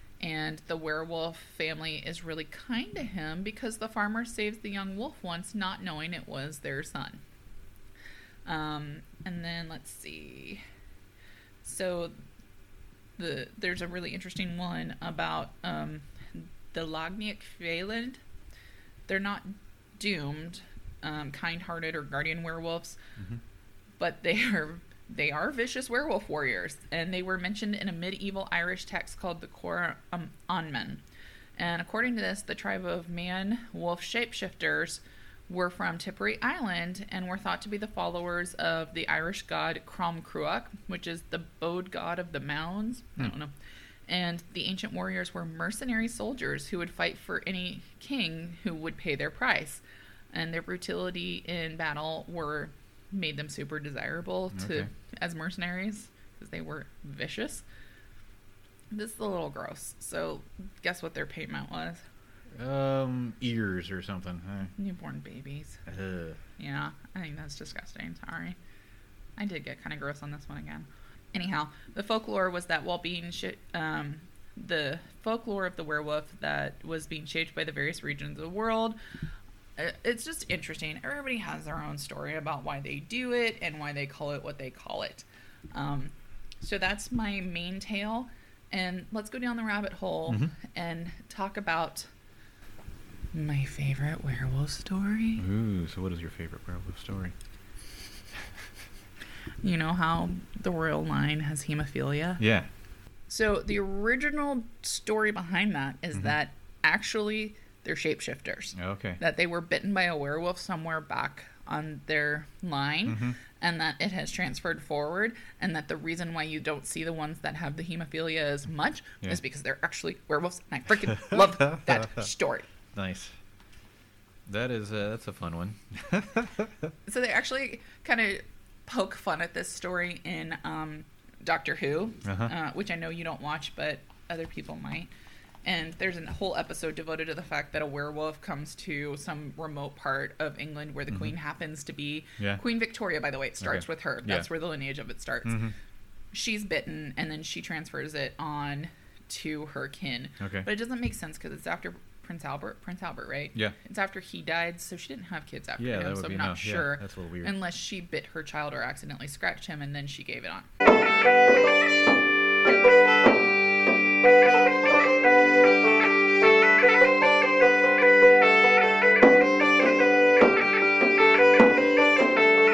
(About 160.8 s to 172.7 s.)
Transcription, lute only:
\new Staff \with { instrumentName = "Lute" } { \time 3/4 \key g \major \tempo 4 = 151 a8 a8 b8. c'16 d'4 | r4. g8 b4 | g2 r8 b8 | b8 c'8 d'32 d'32 d'16 c'8 b4 |
g8 a8 g4 a4 | b8 c'8 d'8 c'8 b8 c'8 | b8 b8 a8 b8 a4 | b8 c'8 d'8 c'8 b4 |
g8 g8 g4 a8 b8 | b8 c'8 d'8 c'8 a8 a8 | }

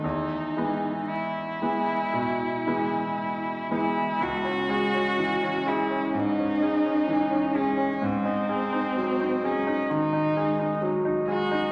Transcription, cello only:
\new Staff \with { instrumentName = "Cello" } { \time 4/4 \key e \major \tempo 4 = 63 dis'4 e'2~ e'8 e'8 | \key cis \minor fis'4. e'8 dis'4. cis'8 | bis4. cis'8 dis'4 r8 fis'8 | }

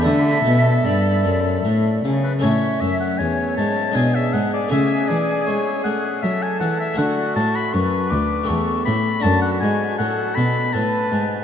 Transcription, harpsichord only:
<<
  \new Staff \with { instrumentName = "Harpsichord" } { \time 3/4 \key d \major \tempo 4 = 79 <a d' fis'>2. | \key a \major <a cis' e'>2 <gis d' e'>4 | <a cis' e'>2. | <a fis' a'>2 <a g' a'>4 |
<d' fis' a'>2. | }
  \new Staff \with { instrumentName = "Harpsichord" } { \clef bass \time 3/4 \key d \major d8 b,8 g,8 fis,8 a,8 cis8 | \key a \major a,8 fis,8 e,8 gis,8 b,8 gis,8 | cis8 e8 gis8 a8 fis8 e8 | d8 a,8 fis,8 d,8 e,8 a,8 |
fis,8 gis,8 a,8 b,8 a,8 gis,8 | }
>>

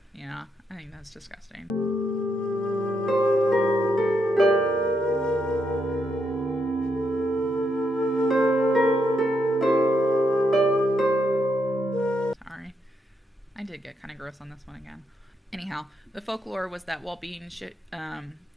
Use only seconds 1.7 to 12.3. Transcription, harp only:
\new Staff \with { instrumentName = "Harp" } { \time 6/8 \key c \mixolydian \tempo 4. = 45 << { r4. c''8 bes'8 a'8 | d''2 r4 | r4. c''8 bes'8 a'8 | c''4 d''8 c''4 r8 | } \\ { r2. | g'2 r4 | r2. | e'4. r4. | } >> }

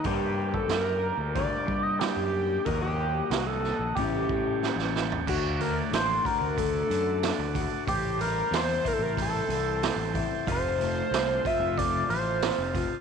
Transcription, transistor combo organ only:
\new Staff \with { instrumentName = "Transistor combo organ" } { \time 4/4 \key g \minor \tempo 4 = 92 << { d''1 | ees''2 <cis'' a''>2 | \key d \minor <d'' a''>1 | <c'' a''>1~ |
<c'' a''>1 | } \\ { g''1 | ges''2 g''2 | fis''1 | g''1 |
f'1 | } >> }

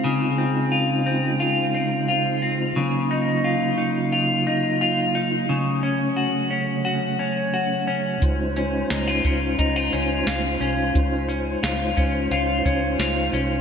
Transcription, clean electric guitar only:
\new Staff \with { instrumentName = "Clean electric guitar" } { \time 4/4 \key des \major \tempo 4 = 88 <des c' f'>8 c'8 f'8 c'8 f'8 c'8 f'8 c'8 | des8 ees'8 f'8 ees'8 f'8 ees'8 f'8 ees'8 | des8 des'8 ges'8 des'8 ges'8 des'8 ges'8 des'8 | r8 des'8 ees'16 f'16 des'8 ees'16 f'16 des'8 f'8 des'8~ |
des'8 des'8 f'8 des'8 f'8 des'8 f'8 des'8 | }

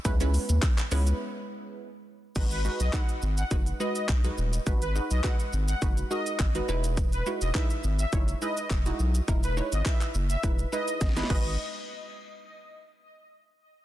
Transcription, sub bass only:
\new Staff \with { instrumentName = "Sub bass" } { \clef bass \time 4/4 \key gis \minor \tempo 4 = 104 cis,8. dis,16 r8 cis,8 r2 | gis,,8. b,,16 r8 gis,,8 fis,,8 r8 b,,8 dis,,8 | gis,,8. b,,16 r8 gis,,8 fis,,8 r8 gis,,8 e,,8~ | e,,8. e,,16 r8 gis,,8 fis,,8 r8 e,,8 b,,8 |
e,,8. gis,,16 r8 fis,,8 e,,8 r8 gis,,8 gis,,8 | r1 | }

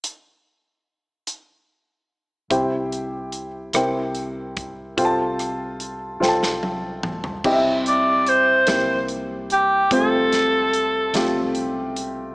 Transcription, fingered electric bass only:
\new Staff \with { instrumentName = "Fingered electric bass" } { \clef bass \time 6/8 \key c \major \tempo 4. = 49 r2. | c,4. c,4. | c,4. c,4. | c,4. c,4. |
c,4. c,4. | }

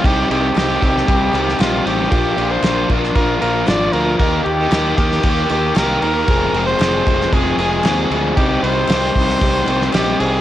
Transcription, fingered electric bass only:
\new Staff \with { instrumentName = "Fingered electric bass" } { \clef bass \time 4/4 \key c \minor \tempo 4 = 115 c,8 c,8 c,8 c,8 c,8 c,8 bes,,8 a,,8 | bes,,8 bes,,8 bes,,8 bes,,8 bes,,8 bes,,8 aes,,8 d,8 | ees,8 ees,8 ees,8 ees,8 ees,8 ees,8 c,8 ees,8 | f,,8 f,,8 f,,8 f,,8 f,,8 f,,8 ees,8 d,8 |
c,8 c,8 c,8 c,8 c,8 c,8 bes,,8 c,8 | }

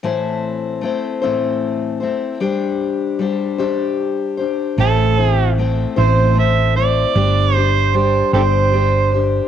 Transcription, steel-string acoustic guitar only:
\new Staff \with { instrumentName = "Steel-string acoustic guitar" } { \time 6/8 \key a \minor \tempo 4. = 51 <a, e a c' e' c''>4 <a c' e' c''>8 <a, e a c' e' c''>4 <a c' e' c''>8 | <g d' g' c''>4 <g d' g' c''>8 <g d' g' c''>4 <d' g' c''>8 | <a, e a c' e' c''>8 <a c' e' c''>8 <a c' e' c''>8 <a, e a c' e' c''>8 <a c' e' c''>8 <a c' e' c''>8 | <g d' g' c''>8 <d' g' c''>8 <g d' g' c''>8 <g d' g' c''>8 <g d' g' c''>8 <d' g' c''>8 | }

